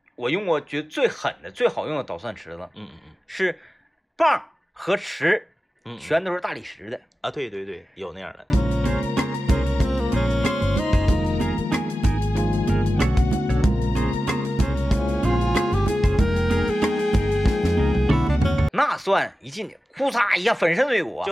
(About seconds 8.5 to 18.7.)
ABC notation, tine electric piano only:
X:1
M:4/4
L:1/8
Q:"Swing 16ths" 1/4=94
K:Bbdor
V:1 name="Tine electric piano"
[D,A,B,Fc]4 [A,B,DFc]4 | [E,F,A,B,F]4 [E,F,A,B,F]2 [=D,=A,=B,^C^F]2 | [D,A,B,CF]4 [A,B,D=EFc]4 | [F,A,B,Eg]4 [F,A,B,Eg]2 [=D,=A,=B,^C^F]2 |]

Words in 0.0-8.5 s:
我用过觉得最狠的、最好用的捣蒜池子嗯嗯嗯是棒和池嗯，全都是大理石的，啊，对对对，有那样的。